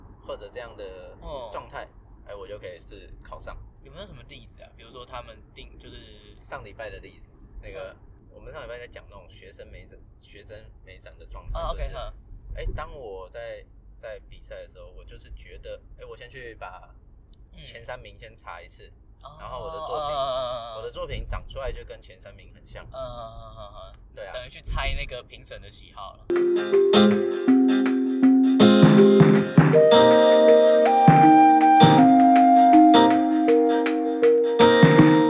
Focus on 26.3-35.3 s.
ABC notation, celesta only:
X:1
M:4/4
L:1/8
Q:"Swing 16ths" 1/4=80
K:Cm
V:1 name="Celesta"
z G2 C2 C2 G | z B2 B2 E2 C | z E2 B2 B2 E |]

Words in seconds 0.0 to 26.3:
或者这样的哦状态，哎，我就可以是考上。有没有什么例子啊？比如说他们定就是上礼拜的例子，那个是 我们上礼拜在讲那种学生美展、学生美展的状态，啊，OK，就是哈，哎，当我在在比赛的时候，我就是觉得，哎，我先去把嗯。前三名先查一次，哦然后我的作品嗯我的作品长出来就跟前三名很像，嗯嗯嗯嗯，对啊，等于去猜那个评审的喜好了。